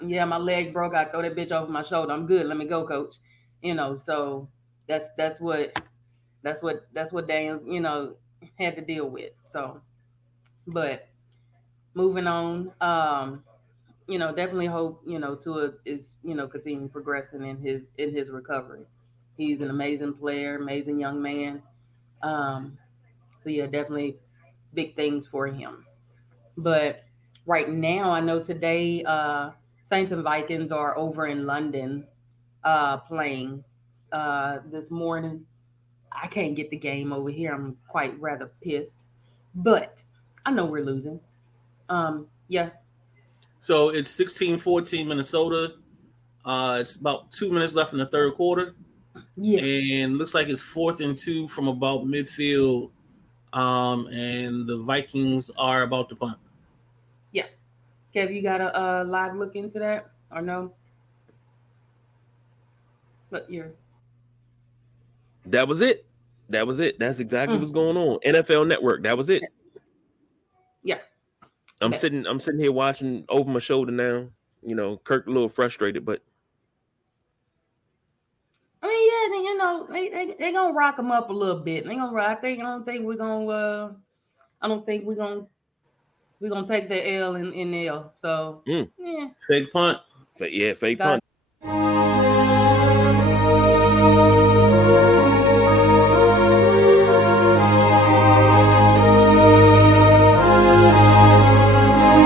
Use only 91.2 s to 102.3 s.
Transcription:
91.66 97.54 G#1 soft
91.66 97.55 G#2 soft
91.66 92.16 D#4 soft
91.66 93.20 G#4 soft
91.66 93.20 C5 soft
92.20 92.72 C4 soft
92.73 93.24 C#4 soft
93.23 94.73 D#4 soft
93.23 97.59 A#4 soft
93.23 94.73 D#5 soft
94.73 95.20 F4 soft
94.73 96.13 C#5 soft
95.20 95.68 C#4 soft
95.68 96.16 D#4 soft
96.16 96.64 F4 soft
96.16 97.56 C#5 soft
96.64 97.10 G4 soft
97.11 97.58 F4 soft
97.58 100.37 G#1 soft
97.58 100.38 G#2 soft
97.58 98.97 D#4 soft
97.58 98.05 G#4 soft
97.58 98.96 C5 medium
98.06 98.52 G4 soft
98.52 98.98 G#4 soft
98.98 100.39 D#4 medium
98.98 100.41 A#4 medium
98.98 100.41 D#5 soft
100.41 102.26 G#1 medium
100.41 101.94 G#2 medium
100.41 100.91 F4 medium
100.41 101.96 G#4 medium
100.41 101.93 C5 medium
100.92 101.44 D#4 medium
101.42 101.95 C#4 medium
101.96 102.26 C4 medium
101.96 102.26 D#4 medium
101.96 102.26 G#4 medium
101.96 102.26 C5 soft

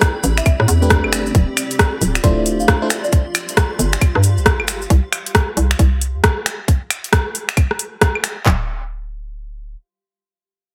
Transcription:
0.00 2.07 C4 medium
0.00 0.23 E4 loud
0.00 2.07 G4 medium
0.00 2.07 D5 medium
0.00 1.35 B5 medium
0.00 kick loud
0.00 cross-stick loud
0.00 closed hi-hat medium
0.00 shaker soft
0.24 0.42 A1 medium
0.24 open hi-hat medium
0.24 shaker loud
0.38 0.43 E5 medium
0.38 finger snap medium
0.38 closed hi-hat soft
0.38 shaker medium
0.46 0.55 E5 medium
0.46 kick loud
0.46 closed hi-hat medium
0.46 claves medium
0.46 shaker soft
0.60 0.66 A2 medium
0.60 cross-stick medium
0.68 1.06 E2 loud
0.68 open hi-hat loud
0.68 shaker loud
0.82 1.34 A3 medium
0.82 1.34 C4 medium
0.82 1.34 D4 medium
0.82 1.34 G4 medium
0.82 1.34 B4 medium
0.82 shaker medium
0.90 kick loud
0.90 cross-stick loud
0.90 closed hi-hat medium
0.90 shaker soft
1.04 1.31 G1 loud
1.04 claves medium
1.13 finger snap medium
1.13 open hi-hat medium
1.13 shaker medium
1.26 shaker medium
1.35 1.45 D1 loud
1.35 3.85 F4 medium
1.35 kick loud
1.35 closed hi-hat medium
1.35 shaker soft
1.57 finger snap medium
1.57 open hi-hat loud
1.57 claves medium
1.57 shaker medium
1.71 closed hi-hat medium
1.71 shaker medium
1.79 kick loud
1.79 cross-stick loud
1.79 closed hi-hat medium
1.79 shaker soft
2.01 2.19 D1 medium
2.01 open hi-hat medium
2.01 shaker loud
2.15 4.90 C6 medium
2.15 finger snap medium
2.15 closed hi-hat soft
2.15 shaker medium
2.24 2.61 D1 medium
2.24 2.79 A3 loud
2.24 2.79 D4 medium
2.24 2.79 E4 medium
2.24 2.79 F4 medium
2.24 2.79 C5 loud
2.24 2.33 D5 medium
2.24 kick loud
2.24 closed hi-hat medium
2.24 shaker soft
2.38 2.43 D5 medium
2.46 open hi-hat loud
2.46 shaker medium
2.60 2.66 F1 medium
2.60 3.02 F5 medium
2.60 shaker medium
2.68 kick loud
2.68 cross-stick loud
2.68 closed hi-hat medium
2.68 shaker soft
2.82 2.88 A3 loud
2.82 2.88 D4 medium
2.82 2.88 E4 medium
2.82 2.88 F4 medium
2.82 2.88 C5 loud
2.90 finger snap medium
2.90 open hi-hat medium
2.90 shaker loud
3.04 3.13 D5 medium
3.04 shaker medium
3.12 4.90 G4 loud
3.12 kick loud
3.12 closed hi-hat medium
3.12 shaker soft
3.35 finger snap medium
3.35 open hi-hat loud
3.35 claves medium
3.35 shaker medium
3.49 4.90 F5 medium
3.49 closed hi-hat medium
3.49 shaker soft
3.57 kick loud
3.57 cross-stick loud
3.57 closed hi-hat medium
3.57 shaker soft
3.79 3.97 G1 medium
3.79 open hi-hat loud
3.79 shaker loud
3.93 finger snap medium
3.93 closed hi-hat soft
3.93 shaker medium
4.01 kick loud
4.01 closed hi-hat medium
4.01 claves medium
4.01 shaker soft
4.15 4.39 G2 loud
4.15 cross-stick medium
4.23 open hi-hat loud
4.23 shaker medium
4.38 4.61 C2 loud
4.38 shaker soft
4.46 kick loud
4.46 cross-stick loud
4.46 closed hi-hat medium
4.46 shaker soft
4.60 4.87 G1 medium
4.60 claves medium
4.68 finger snap medium
4.68 open hi-hat medium
4.68 shaker medium
4.82 shaker soft
4.90 5.01 C2 loud
4.90 kick loud
4.90 closed hi-hat medium
5.13 finger snap medium
5.13 open hi-hat loud
5.13 claves medium
5.26 closed hi-hat medium
5.35 kick loud
5.35 cross-stick loud
5.35 closed hi-hat medium
5.57 5.75 C2 medium
5.57 open hi-hat loud
5.71 finger snap medium
5.71 closed hi-hat soft
5.79 6.17 C2 medium
5.79 kick loud
5.79 closed hi-hat medium
6.01 open hi-hat loud
6.15 6.22 E2 loud
6.24 kick loud
6.24 cross-stick loud
6.24 closed hi-hat medium
6.46 finger snap medium
6.46 open hi-hat medium
6.68 kick loud
6.68 closed hi-hat medium
6.90 finger snap medium
6.90 open hi-hat loud
6.90 claves medium
7.04 closed hi-hat medium
7.13 kick loud
7.13 cross-stick loud
7.13 closed hi-hat medium
7.35 open hi-hat loud
7.49 finger snap medium
7.49 closed hi-hat soft
7.57 kick loud
7.57 closed hi-hat medium
7.57 claves medium
7.71 cross-stick medium
7.79 open hi-hat loud
8.01 kick loud
8.01 cross-stick loud
8.01 closed hi-hat medium
8.15 claves medium
8.24 finger snap medium
8.24 open hi-hat medium
8.46 9.75 D1 loud
8.46 kick loud
8.46 clap medium

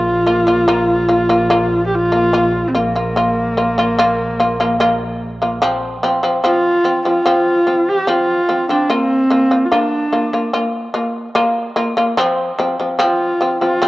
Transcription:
0.00 5.71 A#1 medium
0.00 0.19 A#3 medium
0.00 0.20 F4 medium
0.00 1.85 F4 medium
0.27 0.44 A#3 medium
0.27 0.44 F4 medium
0.47 0.64 A#3 medium
0.47 0.65 F4 medium
0.68 1.02 A#3 loud
0.68 1.02 F4 loud
1.09 1.26 A#3 medium
1.09 1.26 F4 medium
1.29 1.47 A#3 medium
1.29 1.47 F4 loud
1.50 2.00 A#3 loud
1.50 2.00 F4 loud
1.86 1.96 G4 medium
1.94 2.69 F4 loud
2.12 2.29 A#3 medium
2.12 2.29 F4 medium
2.33 2.66 A#3 medium
2.33 2.67 F4 medium
2.68 2.77 C4 medium
2.74 2.91 A#3 medium
2.74 5.25 A#3 medium
2.74 2.91 F4 medium
2.95 3.12 A#3 medium
2.95 3.12 F4 medium
3.16 3.49 A#3 medium
3.16 3.49 F4 medium
3.57 3.74 A#3 medium
3.57 3.74 F4 medium
3.78 3.94 A#3 medium
3.78 3.95 F4 medium
3.99 4.31 A#3 loud
3.99 4.31 F4 loud
4.40 4.56 A#3 medium
4.40 4.56 F4 medium
4.60 4.76 A#3 medium
4.60 4.76 F4 medium
4.80 5.29 A#3 medium
4.80 5.30 F4 loud
5.42 5.58 A#3 medium
5.42 5.58 F4 medium
5.62 5.95 F3 loud
5.62 5.95 C4 loud
6.03 6.20 F3 medium
6.03 6.20 C4 medium
6.23 6.40 F3 medium
6.23 6.40 C4 medium
6.44 6.77 F3 medium
6.44 6.77 C4 medium
6.44 7.02 F4 loud
6.84 7.01 F3 medium
6.84 7.02 C4 medium
7.05 7.22 F3 medium
7.05 7.22 C4 medium
7.05 7.90 F4 loud
7.26 7.59 F3 medium
7.26 7.59 C4 medium
7.67 8.00 F3 medium
7.67 8.00 C4 medium
7.89 8.11 G4 medium
8.07 8.41 F3 medium
8.07 8.41 C4 medium
8.07 8.70 F4 loud
8.49 8.65 F3 medium
8.49 8.66 C4 medium
8.69 8.86 F3 medium
8.69 8.86 C4 medium
8.69 8.93 D4 medium
8.90 9.23 A#3 medium
8.90 9.67 C4 medium
8.90 9.23 F4 medium
9.30 9.47 A#3 medium
9.30 9.48 F4 medium
9.51 9.68 A#3 medium
9.51 9.68 F4 medium
9.65 9.73 F4 medium
9.72 10.05 A#3 medium
9.72 10.54 D4 medium
9.72 10.05 F4 loud
10.13 10.29 A#3 medium
10.13 10.30 F4 medium
10.33 10.50 A#3 medium
10.33 10.50 F4 medium
10.53 10.87 A#3 medium
10.53 10.87 F4 medium
10.94 11.28 A#3 medium
10.94 11.28 F4 medium
11.35 11.69 A#3 loud
11.35 11.69 F4 loud
11.76 11.93 A#3 medium
11.76 11.94 F4 medium
11.97 12.14 A#3 medium
11.97 12.14 F4 medium
12.17 12.51 F3 loud
12.17 12.51 C4 loud
12.59 12.76 F3 medium
12.59 12.76 C4 medium
12.80 12.96 F3 medium
12.80 12.97 C4 medium
12.99 13.33 F3 medium
12.99 13.33 C4 loud
12.99 13.58 F4 medium
13.41 13.58 F3 medium
13.41 13.58 C4 medium
13.61 13.78 F3 medium
13.61 13.79 C4 medium
13.61 13.87 F4 medium
13.82 13.87 F3 medium
13.82 13.87 C4 loud

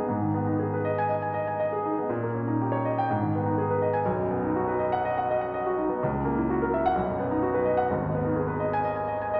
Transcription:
0.09 2.05 G#2 medium
0.22 0.41 D#3 medium
0.34 0.54 B3 medium
0.47 0.67 D#4 medium
0.59 0.79 G#4 medium
0.74 0.93 B4 medium
0.85 1.04 D#5 medium
0.98 1.17 G#5 medium
1.09 1.29 D#5 medium
1.22 1.42 G#5 medium
1.34 1.54 D#5 medium
1.47 1.67 G#5 medium
1.60 1.79 D#5 medium
1.73 1.92 G#4 medium
1.85 2.04 D#4 soft
1.99 2.10 B3 soft
2.09 3.06 A#2 medium
2.23 2.42 A#3 soft
2.34 2.54 C#4 medium
2.48 2.67 D#4 medium
2.62 2.80 G4 medium
2.72 2.91 C#5 medium
2.85 3.04 D#5 medium
2.98 3.10 G5 medium
3.10 4.05 G#2 medium
3.22 3.42 D#3 medium
3.35 3.55 B3 medium
3.46 3.66 D#4 medium
3.58 3.78 G#4 medium
3.71 3.90 B4 medium
3.82 4.02 D#5 medium
3.93 4.06 G#5 medium
4.05 5.97 B1 medium
4.17 4.38 F#2 soft
4.31 4.51 B3 medium
4.44 4.63 D#4 medium
4.56 4.76 F#4 medium
4.68 4.87 B4 medium
4.79 4.99 D#5 medium
4.92 5.12 F#5 medium
5.05 5.25 D#5 medium
5.18 5.37 F#5 medium
5.30 5.50 D#5 medium
5.41 5.61 F#5 medium
5.54 5.73 D#5 medium
5.66 5.85 F#4 medium
5.78 5.97 D#4 medium
5.89 6.02 B3 medium
6.03 6.94 C#2 medium
6.14 6.33 C#3 medium
6.25 6.44 A#3 medium
6.38 6.56 E4 medium
6.50 6.68 F#4 medium
6.62 6.80 A#4 medium
6.74 6.92 E5 medium
6.86 6.97 F#5 medium
6.95 7.87 B1 medium
7.09 7.27 F#2 medium
7.19 7.38 B3 medium
7.31 7.50 D#4 medium
7.43 7.62 F#4 medium
7.54 7.73 B4 medium
7.65 7.85 D#5 medium
7.77 7.90 F#5 medium
7.90 9.39 G#1 medium
8.02 8.21 D#2 medium
8.15 8.33 B3 medium
8.25 8.44 D#4 medium
8.36 8.55 G#4 medium
8.47 8.67 B4 medium
8.60 8.79 D#5 medium
8.73 8.92 G#5 medium
8.85 9.04 D#5 medium
8.96 9.16 G#5 medium
9.08 9.28 D#5 medium
9.22 9.39 G#5 medium
9.34 9.39 D#5 medium

